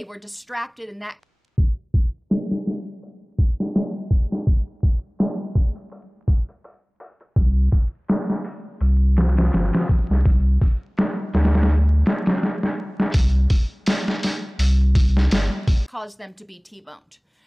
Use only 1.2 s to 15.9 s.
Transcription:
1.58 kick, open hi-hat
1.94 kick, open hi-hat
2.30 snare, open hi-hat
2.51 snare
2.66 snare, open hi-hat
3.02 open hi-hat
3.38 kick, open hi-hat
3.60 snare
3.75 snare, open hi-hat
4.10 kick, open hi-hat
4.32 snare
4.47 kick, open hi-hat
4.83 kick, open hi-hat
5.19 snare, open hi-hat
5.55 kick, open hi-hat
5.76 closed hi-hat
5.91 open hi-hat
6.28 kick, open hi-hat
6.49 closed hi-hat
6.64 open hi-hat
7.00 open hi-hat
7.21 closed hi-hat
7.36 sub bass C2, kick, open hi-hat
7.72 kick, open hi-hat
8.08 snare, open hi-hat
8.30 snare
8.44 open hi-hat
8.80 sub bass C2, open hi-hat
9.17 snare, open hi-hat
9.37 snare, open hi-hat
9.53 sub bass G1, snare, open hi-hat
9.73 snare, open hi-hat
9.89 kick, open hi-hat
10.10 sub bass C2, snare
10.25 sub bass C2, kick, open hi-hat
10.61 kick, open hi-hat
10.97 snare, open hi-hat
11.33 sub bass D2, snare, open hi-hat
11.44 snare, open hi-hat
11.54 snare, open hi-hat
11.62 snare, open hi-hat
11.69 open hi-hat
12.06 snare, open hi-hat
12.26 snare, open hi-hat
12.43 snare
12.63 snare
13.00 snare
13.14 sub bass C2, kick, open hi-hat
13.50 kick, open hi-hat
13.86 snare, open hi-hat
14.08 snare
14.23 snare, open hi-hat
14.59 sub bass C2, open hi-hat
14.95 kick, open hi-hat
15.17 snare
15.31 sub bass G1, snare, open hi-hat
15.67 kick, open hi-hat

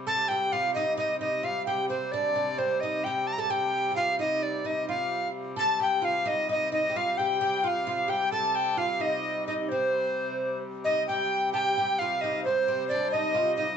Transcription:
0.04 hurdy-gurdy C3 G3, oud A4, recorder A5
0.28 oud G4, recorder G5
0.52 oud F4, recorder F5
0.74 oud D#4, recorder D#5
0.97 oud D#4, recorder D#5
1.20 oud D#4, recorder D#5
1.43 oud F4, recorder F5
1.66 oud G4, recorder G5
1.89 oud C4, recorder C5
2.12 oud D4, recorder D5
2.36 oud D4
2.58 oud C4, recorder C5
2.80 oud D#4, recorder D#5
3.04 oud G4, recorder G5
3.27 recorder A5
3.33 recorder A#5
3.38 oud A4, recorder A5
3.50 oud G4, recorder G5
3.92 oud G4
3.96 oud F4, recorder F5
4.19 oud D#4, recorder D#5
4.43 recorder D5
4.65 oud D#4, recorder D#5
4.89 oud F4, recorder F5
5.56 hurdy-gurdy C3 G3, oud A4, recorder A5
5.80 oud G4, recorder G5
6.02 oud F4, recorder F5
6.25 oud D#4, recorder D#5
6.48 oud D#4, recorder D#5
6.71 oud D#4, recorder D#5
6.89 oud G4
6.95 oud F4, recorder F5
7.18 oud G4, recorder G5
7.41 oud G4, recorder G5
7.64 oud F4, recorder F5 G5
7.87 oud F4, recorder F5
8.08 oud G4, recorder G5
8.32 oud A4, recorder A5
8.55 recorder G5
8.77 oud F4, recorder F5
9.00 oud D#4, recorder D#5
9.46 oud D#4, recorder D#5
9.69 oud C4, recorder C5
10.84 oud D#4, recorder D#5
11.07 hurdy-gurdy C3 G3, oud G4, recorder G5
11.53 oud G4, recorder G5 A5
11.59 recorder G5
11.78 oud G4
11.99 oud F4, recorder F5
12.21 oud D#4, recorder D#5
12.44 oud C4, recorder C5
12.68 oud C4, recorder C5
12.88 oud D4, recorder D5
13.11 oud D#4, recorder D#5
13.34 oud F4
13.56 oud D#4, recorder D#5

